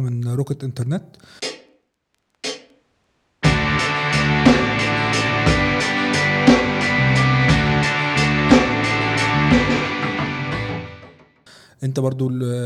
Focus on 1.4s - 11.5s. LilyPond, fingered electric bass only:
\new Staff \with { instrumentName = "Fingered electric bass" } { \clef bass \time 6/8 \key d \major \tempo 4. = 59 r2. | d,8 r8 d,8. a,,4 a,,16 | g,,8 r8 g,,8 r16 g,,8 c,8. | d,8 r8 d,8. a,,4 d,16 |
g,,8 r8 g,,8 r16 g,,8 g,,8. | }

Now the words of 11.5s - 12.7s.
انت برضو ال-